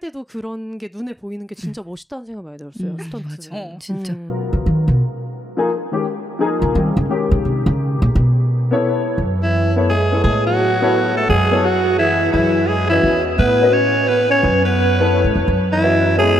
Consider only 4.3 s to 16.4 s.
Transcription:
4.30 4.92 F#3 soft
4.30 4.92 B3 soft
4.30 4.92 F4 soft
4.30 4.93 A#4 medium
4.53 4.64 C#3 medium
4.66 4.87 D#3 medium
4.88 4.99 B2 medium
5.57 5.68 F3 medium
5.57 5.68 A#3 medium
5.57 5.68 D#4 medium
5.57 5.69 G#4 medium
5.92 6.03 D#3 medium
5.92 6.03 G#3 soft
5.92 6.04 C#4 soft
5.92 6.04 G4 medium
6.39 6.73 F3 medium
6.39 6.73 A#3 medium
6.39 6.73 D#4 medium
6.39 6.74 G#4 medium
6.62 6.74 C#3 medium
6.74 6.96 D#3 medium
6.74 6.94 G3 soft
6.74 6.95 C4 soft
6.74 6.95 F4 soft
6.74 6.95 A#4 soft
6.97 7.04 C#3 medium
7.09 8.06 D#3 soft
7.09 8.07 G#3 soft
7.09 8.07 C#4 soft
7.09 8.07 G4 medium
7.31 7.44 C#3 medium
7.45 7.66 C3 medium
7.66 7.99 C#3 loud
8.02 8.14 A#2 medium
8.15 8.68 B2 medium
8.71 9.16 B3 medium
8.71 9.17 E4 medium
8.71 9.17 A4 medium
8.71 9.17 C#5 medium
9.18 10.19 F#2 medium
9.42 9.74 E3 medium
9.42 9.75 E4 medium
9.76 9.87 B3 medium
9.76 9.88 E4 medium
9.76 9.88 A4 medium
9.76 9.88 C#5 medium
9.89 10.21 G#3 medium
9.89 10.22 G#4 medium
10.11 10.56 B3 medium
10.11 10.57 E4 medium
10.11 10.57 A4 soft
10.11 10.57 C#5 medium
10.23 11.25 A2 medium
10.23 10.45 G#3 medium
10.23 10.45 G#4 medium
10.46 11.12 F#3 medium
10.46 11.12 F#4 medium
10.81 11.26 B3 medium
10.81 11.27 E4 medium
10.81 11.27 A4 medium
10.81 11.27 C#5 medium
11.16 11.27 A3 medium
11.16 11.28 A4 medium
11.28 12.30 F#2 medium
11.28 11.64 G#3 medium
11.28 11.66 G#4 medium
11.51 11.62 B3 medium
11.51 11.63 E4 medium
11.51 11.63 A4 medium
11.51 11.63 C#5 medium
11.62 11.97 F#3 medium
11.62 11.98 F#4 medium
11.98 12.31 E3 medium
11.98 12.31 E4 medium
12.32 12.99 F#2 medium
12.32 12.69 E3 medium
12.32 12.69 E4 medium
12.68 12.89 G#3 medium
12.68 12.89 G#4 medium
12.89 13.23 E3 medium
12.89 13.36 C#4 soft
12.89 13.23 E4 medium
12.89 13.36 F#4 soft
12.89 13.36 B4 soft
12.89 13.37 D#5 medium
13.03 13.36 E2 medium
13.38 14.39 A2 medium
13.38 13.73 B3 medium
13.38 13.75 B4 medium
13.61 13.72 C#4 medium
13.61 13.72 F#4 medium
13.61 13.73 B4 medium
13.61 13.73 D#5 medium
13.72 14.10 C#4 medium
13.72 14.09 C#5 medium
14.08 14.29 B3 medium
14.08 14.30 B4 medium
14.30 14.63 C#4 medium
14.30 14.63 C#5 medium
14.43 15.21 F#2 medium
14.65 15.31 B3 medium
14.65 15.31 B4 medium
15.00 15.45 B3 medium
15.00 15.45 E4 medium
15.00 15.46 A4 medium
15.00 15.46 C#5 medium
15.24 15.35 G#2 medium
15.36 15.47 F2 medium
15.48 16.40 F#2 medium
15.71 16.15 E3 medium
15.71 16.15 E4 medium
15.82 16.16 C#4 medium
15.82 16.16 F#4 soft
15.82 16.17 B4 soft
15.82 16.17 D#5 medium
16.17 16.40 G#3 medium
16.17 16.38 B3 medium
16.17 16.38 E4 medium
16.17 16.40 G#4 medium
16.17 16.38 A4 soft
16.17 16.38 C#5 medium

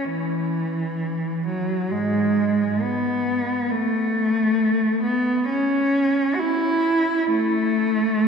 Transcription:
0.00 0.12 C#4 medium
0.11 1.44 E3 medium
1.47 1.91 F#3 medium
1.91 2.77 G#2 medium
1.91 2.81 G#3 medium
2.82 3.72 B3 medium
3.71 5.03 A3 medium
5.03 5.48 B3 medium
5.50 6.33 C#4 medium
6.35 6.41 F#4 soft
6.39 7.29 E4 medium
7.30 8.27 A3 medium

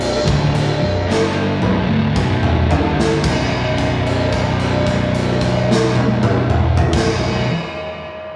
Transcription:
0.00 0.25 B0 medium
0.00 0.16 B1 medium
0.00 0.16 F#2 medium
0.00 crash medium
0.25 0.78 D1 medium
0.25 0.78 D2 medium
0.25 0.79 A2 medium
0.25 0.79 D3 medium
0.25 kick loud
0.55 crash medium
0.79 1.07 B0 medium
0.79 1.07 B1 medium
0.79 1.07 F#2 medium
1.07 1.59 G1 medium
1.07 1.60 G2 medium
1.07 1.60 D3 medium
1.07 1.60 G3 loud
1.07 snare medium
1.60 1.87 B0 loud
1.60 1.87 B1 medium
1.60 1.87 F#2 medium
1.60 mid tom medium
1.88 2.15 D1 medium
1.88 2.14 D2 medium
1.88 2.14 A2 medium
2.15 2.67 B0 medium
2.15 2.68 B1 medium
2.15 2.68 F#2 medium
2.15 2.69 B2 loud
2.15 kick medium
2.43 mid tom medium
2.70 3.21 G1 medium
2.70 3.22 G2 medium
2.70 3.23 D3 medium
2.70 3.23 G3 loud
2.70 floor tom medium
3.00 snare medium
3.22 6.76 B0 medium
3.22 6.79 B1 medium
3.22 6.80 F#2 medium
3.22 kick loud
3.22 crash medium
3.26 6.81 B2 loud
3.78 kick medium
3.78 crash soft
4.07 crash soft
4.33 kick medium
4.33 crash soft
4.60 crash soft
4.87 kick medium
4.87 crash soft
5.14 crash medium
5.41 kick medium
5.41 crash soft
5.71 snare medium
5.96 high tom medium
6.23 mid tom loud
6.50 mid tom loud
6.77 floor tom loud
6.92 7.39 B0 medium
6.92 7.41 B1 medium
6.92 7.43 F#2 loud
6.92 7.43 B2 loud
6.92 kick loud
6.92 crash loud
6.96 snare loud

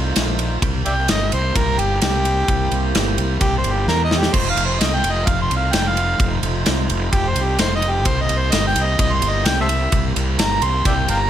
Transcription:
0.00 0.13 C2 medium
0.00 0.60 A3 medium
0.00 0.60 D#4 medium
0.00 0.60 F4 medium
0.00 0.60 C5 medium
0.16 0.57 A#1 medium
0.16 snare loud
0.16 ride loud
0.39 ride medium
0.62 0.83 C2 medium
0.62 4.30 A#3 medium
0.62 4.30 E4 medium
0.62 4.30 G4 medium
0.62 4.30 C5 medium
0.62 kick loud
0.62 ride loud
0.86 1.06 C2 medium
0.86 0.94 D5 medium
0.86 0.92 E5 medium
0.86 1.08 G5 medium
0.86 ride medium
1.08 1.30 G1 medium
1.08 1.32 D#5 loud
1.08 snare loud
1.08 ride loud
1.32 1.53 C2 medium
1.32 1.58 C5 medium
1.32 ride medium
1.56 1.76 C2 medium
1.56 1.80 A#4 medium
1.56 kick loud
1.56 ride medium
1.78 1.99 G1 medium
1.78 2.01 G4 medium
1.78 ride medium
2.02 2.43 C2 medium
2.02 2.92 G4 loud
2.02 snare loud
2.02 ride medium
2.25 ride medium
2.48 2.69 C2 medium
2.48 kick loud
2.48 ride medium
2.72 2.92 C2 medium
2.72 ride medium
2.95 3.15 G1 medium
2.95 snare loud
2.95 ride medium
3.18 3.38 C2 medium
3.18 ride medium
3.41 3.61 C2 medium
3.41 3.56 G4 loud
3.41 kick loud
3.41 ride medium
3.58 3.74 C5 medium
3.64 3.84 G1 medium
3.64 ride medium
3.73 3.87 G4 medium
3.87 4.28 E2 medium
3.87 4.03 A#4 medium
3.87 snare medium
4.05 4.20 D#5 medium
4.11 snare medium
4.18 4.35 G4 medium
4.23 snare medium
4.33 4.54 F1 medium
4.33 8.02 A3 medium
4.33 8.02 D#4 medium
4.33 8.02 F4 medium
4.33 8.02 C5 medium
4.33 4.49 C5 medium
4.33 kick loud
4.33 crash loud
4.50 4.64 F5 medium
4.57 4.77 F1 medium
4.57 ride medium
4.65 4.82 C5 medium
4.80 5.01 C2 medium
4.80 4.97 D#5 medium
4.80 snare loud
4.80 ride loud
4.95 5.13 G5 medium
5.04 5.24 F1 medium
5.04 ride medium
5.11 5.28 D#5 medium
5.27 5.48 F1 medium
5.27 5.41 F5 medium
5.27 kick loud
5.27 ride loud
5.42 5.56 C6 medium
5.51 5.71 C2 medium
5.51 ride medium
5.57 5.75 F5 medium
5.73 6.14 F1 medium
5.73 5.90 G5 medium
5.73 snare loud
5.73 ride loud
5.88 6.34 F5 loud
5.97 ride medium
6.20 6.40 F1 medium
6.20 kick loud
6.20 ride medium
6.43 6.63 F1 medium
6.43 ride medium
6.66 6.87 C2 medium
6.66 snare loud
6.66 ride medium
6.89 7.10 F1 medium
6.89 ride medium
7.13 7.33 F1 medium
7.13 7.29 G4 loud
7.13 kick loud
7.13 ride medium
7.28 7.45 C5 loud
7.36 7.56 C2 medium
7.36 ride medium
7.44 7.59 G4 medium
7.59 8.06 F1 medium
7.59 7.75 C5 medium
7.59 snare loud
7.59 ride medium
7.76 7.93 D#5 loud
7.82 ride medium
7.91 8.08 G4 medium
8.05 8.26 C2 medium
8.05 11.29 A#3 medium
8.05 11.29 E4 medium
8.05 11.29 G4 medium
8.05 11.29 C5 medium
8.05 8.23 C5 loud
8.05 kick loud
8.05 ride loud
8.22 8.39 D#5 loud
8.29 8.50 C2 medium
8.29 ride medium
8.38 8.53 C5 medium
8.52 8.73 G1 medium
8.52 8.67 D#5 medium
8.52 snare loud
8.52 ride loud
8.67 8.85 G5 loud
8.76 8.96 C2 medium
8.76 ride medium
8.83 8.98 D#5 medium
8.99 9.20 C2 medium
8.99 9.15 D#5 medium
8.99 kick loud
8.99 ride loud
9.14 9.31 C6 loud
9.22 9.42 G1 medium
9.22 ride medium
9.30 9.48 D#5 medium
9.45 9.86 C2 medium
9.45 9.60 G5 medium
9.45 snare loud
9.45 ride loud
9.61 9.67 A4 medium
9.61 9.67 C5 medium
9.61 10.06 E5 loud
9.69 ride medium
9.92 10.13 C2 medium
9.92 kick loud
9.92 ride medium
10.16 10.36 C2 medium
10.16 ride medium
10.38 10.59 G1 medium
10.38 10.65 A#5 loud
10.38 snare loud
10.38 ride medium
10.62 10.83 C2 medium
10.62 10.85 C6 loud
10.62 ride medium
10.85 11.06 C2 medium
10.85 10.93 D5 medium
10.85 10.93 E5 medium
10.85 11.09 G5 medium
10.85 kick loud
10.85 ride medium
11.08 11.29 G1 medium
11.08 11.18 F5 medium
11.08 11.18 G5 medium
11.08 11.29 A#5 medium
11.08 ride medium

